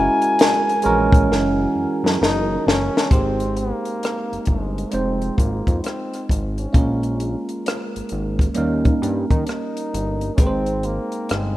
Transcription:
0.00 0.83 G#3 medium
0.00 0.84 C#4 medium
0.00 3.13 E4 medium
0.00 0.86 F#4 medium
0.00 0.86 A#4 medium
0.00 2.21 G#5 loud
0.22 closed hi-hat soft
0.39 snare loud
0.39 closed hi-hat medium
0.69 closed hi-hat soft
0.82 1.32 A#1 medium
0.82 2.59 E3 medium
0.82 2.58 G#3 medium
0.82 2.59 C#4 medium
0.82 2.59 F#4 medium
0.82 2.59 A#4 loud
0.82 closed hi-hat medium
1.12 kick loud
1.12 closed hi-hat soft
1.30 1.67 F#1 medium
1.30 snare medium
1.75 1.87 F#2 medium
2.04 2.17 F#2 medium
2.04 snare medium
2.21 2.58 F#1 medium
2.21 2.68 D#4 loud
2.21 snare medium
2.67 2.90 F#1 medium
2.67 3.14 C#4 loud
2.67 snare loud
2.97 snare medium
3.10 3.72 G#1 medium
3.10 4.85 G#3 medium
3.10 4.85 C4 medium
3.10 3.59 C4 medium
3.10 4.86 D#4 soft
3.10 4.86 G4 medium
3.10 4.86 C5 medium
3.10 kick loud
3.10 closed hi-hat medium
3.40 closed hi-hat soft
3.57 4.49 A#3 medium
3.57 closed hi-hat soft
3.85 closed hi-hat soft
4.03 cross-stick medium
4.03 closed hi-hat medium
4.32 4.39 G1 soft
4.32 closed hi-hat soft
4.45 4.85 G1 medium
4.45 4.95 G#3 medium
4.45 kick medium
4.45 closed hi-hat soft
4.78 closed hi-hat soft
4.91 5.30 F1 medium
4.91 6.67 G#3 medium
4.91 6.67 C4 soft
4.91 5.39 C4 medium
4.91 6.68 D#4 medium
4.91 6.68 F4 soft
4.91 6.68 C5 medium
4.91 closed hi-hat medium
5.22 closed hi-hat soft
5.38 5.62 G#1 medium
5.38 5.81 A#3 medium
5.38 kick medium
5.38 closed hi-hat medium
5.67 5.81 F2 medium
5.67 kick medium
5.67 closed hi-hat soft
5.79 5.85 B3 soft
5.83 6.26 C4 medium
5.83 cross-stick medium
5.83 closed hi-hat medium
6.14 cross-stick soft
6.14 closed hi-hat soft
6.29 6.67 G#1 medium
6.29 kick medium
6.29 closed hi-hat medium
6.58 7.45 C#4 medium
6.58 closed hi-hat soft
6.73 7.36 A#1 medium
6.73 8.48 G#3 medium
6.73 8.48 A#3 medium
6.73 8.49 C#4 medium
6.73 8.49 F4 medium
6.73 8.50 A#4 medium
6.73 kick loud
6.73 closed hi-hat medium
7.03 closed hi-hat soft
7.20 closed hi-hat soft
7.49 closed hi-hat soft
7.66 cross-stick loud
7.66 closed hi-hat medium
7.96 8.02 G#1 soft
7.96 closed hi-hat soft
8.09 8.49 G#1 medium
8.09 closed hi-hat soft
8.39 kick medium
8.39 cross-stick soft
8.39 closed hi-hat soft
8.54 8.94 D#2 medium
8.54 10.30 G3 medium
8.54 10.31 A#3 medium
8.54 10.31 C#4 medium
8.54 10.31 D#4 medium
8.54 10.32 A#4 medium
8.54 closed hi-hat medium
8.85 kick medium
8.85 closed hi-hat soft
9.02 9.26 G2 medium
9.02 closed hi-hat medium
9.31 9.44 D#3 medium
9.31 kick medium
9.31 closed hi-hat soft
9.43 9.51 D4 medium
9.43 closed hi-hat medium
9.49 10.34 D#4 medium
9.49 cross-stick medium
9.77 closed hi-hat soft
9.94 10.31 G1 medium
9.94 closed hi-hat medium
10.21 closed hi-hat soft
10.35 10.99 G#1 medium
10.35 11.56 G#3 medium
10.35 11.56 C4 medium
10.35 10.41 C#4 medium
10.35 11.56 D#4 medium
10.35 kick medium
10.35 closed hi-hat medium
10.39 10.87 C4 medium
10.39 10.47 B4 medium
10.39 11.56 G5 medium
10.47 11.56 C5 medium
10.66 closed hi-hat soft
10.83 11.34 A#3 medium
10.83 closed hi-hat soft
11.12 closed hi-hat soft
11.29 11.56 G1 medium
11.29 11.56 G#3 medium
11.29 cross-stick loud
11.29 closed hi-hat medium

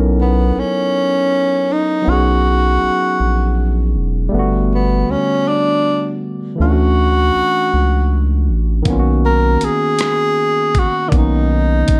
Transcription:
0.00 0.52 B1 loud
0.00 2.00 F#3 medium
0.00 2.01 B3 medium
0.00 2.03 C#4 medium
0.00 2.04 D#4 soft
0.00 4.35 E4 soft
0.00 4.34 A4 soft
0.00 2.05 A#4 medium
0.21 0.61 B3 medium
0.57 0.64 B1 soft
0.57 1.74 C#4 medium
1.73 2.11 D#4 medium
2.02 4.27 F#3 soft
2.02 4.28 B3 soft
2.07 2.78 B1 loud
2.07 4.29 C#4 soft
2.07 4.30 D#4 soft
2.07 3.97 F#4 medium
2.12 4.32 G#4 medium
2.83 2.90 A#1 soft
3.20 3.97 A#1 medium
3.96 4.29 E1 medium
4.29 6.53 G3 medium
4.29 6.55 A3 medium
4.33 5.05 G1 medium
4.33 6.57 D3 medium
4.33 6.56 B3 medium
4.39 6.58 F#4 medium
4.75 5.13 B3 medium
5.09 5.17 D2 soft
5.09 5.50 C#4 medium
5.48 6.23 D4 medium
6.56 8.80 E3 soft
6.56 8.81 A3 soft
6.60 7.31 D2 loud
6.60 8.82 C#4 soft
6.60 8.84 D4 soft
6.60 8.45 F#4 loud
6.66 6.69 F4 soft
6.72 8.88 F#4 medium
7.35 7.43 C#2 soft
7.74 8.50 C#2 medium
8.49 8.83 A1 medium
8.82 9.57 B1 loud
8.82 11.06 D#3 medium
8.82 11.08 A#3 medium
8.82 kick medium
8.82 closed hi-hat medium
8.87 11.09 B3 medium
8.87 11.10 C#4 medium
8.93 8.96 F4 soft
8.99 11.15 F#4 medium
9.26 9.66 A#4 medium
9.61 9.70 B1 soft
9.61 10.80 G#4 medium
9.61 closed hi-hat medium
9.99 cross-stick medium
9.99 closed hi-hat medium
10.75 11.11 F#4 medium
10.75 kick medium
10.75 closed hi-hat medium
11.08 11.99 D#3 soft
11.08 11.99 A#3 soft
11.08 11.18 D4 soft
11.12 11.84 B1 medium
11.12 11.99 B3 soft
11.12 11.99 C#4 soft
11.12 kick medium
11.12 closed hi-hat medium
11.16 11.99 D#4 medium
11.88 11.96 A#1 soft
11.88 kick medium
11.88 closed hi-hat medium

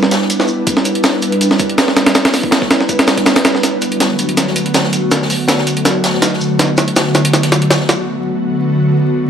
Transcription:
0.00 0.46 G3 medium
0.00 0.46 B3 medium
0.00 0.46 D4 medium
0.00 0.46 E4 medium
0.00 0.46 B4 loud
0.00 snare medium
0.11 snare loud
0.11 closed hi-hat medium
0.11 shaker medium
0.22 snare soft
0.30 closed hi-hat medium
0.30 shaker medium
0.40 snare medium
0.40 snare soft
0.48 shaker medium
0.67 1.95 G3 loud
0.67 1.95 B3 medium
0.67 1.95 D4 medium
0.67 1.95 E4 medium
0.67 1.95 B4 loud
0.67 kick loud
0.67 closed hi-hat medium
0.67 shaker medium
0.77 snare soft
0.85 closed hi-hat medium
0.85 shaker medium
0.95 closed hi-hat soft
1.04 snare loud
1.04 closed hi-hat medium
1.04 shaker medium
1.22 closed hi-hat medium
1.22 shaker medium
1.32 closed hi-hat soft
1.41 closed hi-hat medium
1.41 shaker medium
1.50 snare soft
1.50 snare medium
1.59 kick medium
1.59 closed hi-hat medium
1.59 shaker medium
1.69 closed hi-hat soft
1.78 snare loud
1.78 closed hi-hat medium
1.78 shaker medium
1.88 snare soft
1.96 snare loud
1.96 closed hi-hat medium
1.96 shaker medium
2.06 snare loud
2.06 closed hi-hat medium
2.15 3.43 G3 loud
2.15 3.43 B3 medium
2.15 3.43 D4 medium
2.15 3.43 E4 medium
2.15 3.43 B4 loud
2.15 snare loud
2.15 closed hi-hat medium
2.15 shaker medium
2.25 snare loud
2.25 snare medium
2.25 closed hi-hat medium
2.33 snare soft
2.33 open hi-hat medium
2.33 shaker medium
2.43 kick medium
2.51 snare loud
2.51 closed hi-hat medium
2.51 shaker medium
2.62 kick medium
2.62 snare medium
2.71 snare loud
2.71 closed hi-hat medium
2.71 shaker medium
2.81 snare soft
2.89 kick medium
2.89 closed hi-hat medium
2.89 shaker medium
2.99 snare loud
2.99 closed hi-hat medium
3.07 snare loud
3.07 closed hi-hat medium
3.07 shaker medium
3.17 kick medium
3.17 snare soft
3.17 closed hi-hat medium
3.26 snare loud
3.26 closed hi-hat medium
3.26 shaker medium
3.36 snare loud
3.36 closed hi-hat soft
3.36 closed hi-hat medium
3.45 snare loud
3.45 closed hi-hat medium
3.45 shaker medium
3.55 snare soft
3.63 4.91 D3 loud
3.63 4.91 F#3 medium
3.63 4.91 A3 medium
3.63 4.91 B3 medium
3.63 4.91 F#4 loud
3.63 snare soft
3.63 closed hi-hat medium
3.63 shaker medium
3.81 closed hi-hat medium
3.81 shaker medium
3.92 closed hi-hat soft
4.00 snare soft
4.00 snare loud
4.00 closed hi-hat medium
4.00 shaker medium
4.19 closed hi-hat medium
4.19 shaker medium
4.29 closed hi-hat soft
4.37 snare medium
4.37 closed hi-hat medium
4.37 shaker medium
4.47 snare soft
4.56 closed hi-hat medium
4.56 shaker medium
4.66 closed hi-hat soft
4.74 snare medium
4.74 snare loud
4.74 closed hi-hat medium
4.74 shaker medium
4.84 snare soft
4.93 closed hi-hat medium
4.93 shaker medium
5.11 6.39 D3 loud
5.11 6.39 F#3 medium
5.11 6.39 A3 medium
5.11 6.39 B3 medium
5.11 6.39 F#4 loud
5.11 snare medium
5.11 closed hi-hat medium
5.11 shaker medium
5.22 snare medium
5.30 open hi-hat medium
5.30 shaker medium
5.48 snare loud
5.48 snare medium
5.48 closed hi-hat medium
5.48 shaker medium
5.58 snare medium
5.67 closed hi-hat medium
5.67 shaker medium
5.77 closed hi-hat soft
5.85 snare medium
5.85 closed hi-hat medium
5.85 shaker medium
6.04 snare loud
6.04 closed hi-hat medium
6.04 shaker medium
6.14 snare soft
6.22 snare medium
6.22 closed hi-hat medium
6.22 shaker medium
6.33 snare soft
6.41 shaker medium
6.59 7.87 D3 loud
6.59 7.87 F#3 medium
6.59 7.87 A3 medium
6.59 7.87 B3 medium
6.59 7.87 F#4 loud
6.59 snare medium
6.59 closed hi-hat medium
6.59 shaker medium
6.77 snare medium
6.77 closed hi-hat medium
6.77 shaker medium
6.88 closed hi-hat soft
6.96 snare medium
6.96 snare loud
6.96 closed hi-hat medium
6.96 shaker medium
7.14 snare medium
7.14 closed hi-hat medium
7.14 shaker medium
7.25 closed hi-hat medium
7.33 snare medium
7.33 closed hi-hat medium
7.33 shaker medium
7.43 snare soft
7.43 closed hi-hat medium
7.52 snare medium
7.52 closed hi-hat medium
7.52 shaker medium
7.62 closed hi-hat soft
7.70 snare loud
7.70 snare medium
7.70 closed hi-hat medium
7.70 shaker medium
7.81 snare soft
7.89 snare medium
7.89 closed hi-hat medium
7.89 shaker medium
8.08 9.29 D3 loud
8.08 9.29 F#3 medium
8.08 9.29 A3 medium
8.08 9.29 B3 medium
8.08 9.29 F#4 loud

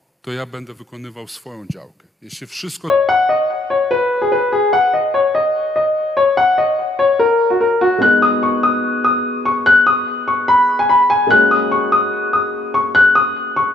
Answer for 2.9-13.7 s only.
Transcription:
2.90 3.06 C#5 medium
3.09 3.27 F#5 loud
3.29 3.47 D#5 medium
3.70 3.89 C#5 medium
3.91 4.20 B4 loud
4.22 4.31 G#4 medium
4.32 4.50 B4 medium
4.52 4.71 G#4 medium
4.73 4.91 F#5 loud
4.94 5.12 D#5 medium
5.14 5.32 C#5 medium
5.35 5.73 D#5 medium
5.76 6.14 D#5 medium
6.17 6.35 C#5 medium
6.37 6.56 F#5 loud
6.58 6.76 D#5 medium
6.99 7.17 C#5 medium
7.19 7.48 A#4 medium
7.50 7.59 F#4 medium
7.61 7.79 A#4 medium
7.81 8.00 F#4 medium
7.98 11.25 G#3 medium
7.98 11.26 B3 medium
7.98 11.26 D#4 medium
7.98 8.20 F#6 loud
8.04 11.27 F#4 medium
8.04 11.28 G#4 medium
8.22 8.41 D#6 medium
8.43 8.61 C#6 medium
8.63 9.02 D#6 medium
9.04 9.43 D#6 medium
9.45 9.64 C#6 medium
9.66 9.84 F#6 loud
9.87 10.05 D#6 medium
10.28 10.46 C#6 medium
10.48 10.77 B5 loud
10.79 10.88 G#5 medium
10.89 11.08 B5 medium
11.10 11.28 G#5 loud
11.27 13.75 G#3 medium
11.27 13.75 A#3 medium
11.27 13.75 C#4 medium
11.27 11.49 F#6 loud
11.32 13.75 F#4 medium
11.32 13.75 G#4 medium
11.51 11.69 D#6 medium
11.72 11.90 C#6 medium
11.92 12.31 D#6 medium
12.33 12.72 D#6 medium
12.74 12.93 C#6 medium
12.95 13.13 F#6 loud
13.15 13.34 D#6 medium
13.56 13.75 C#6 medium

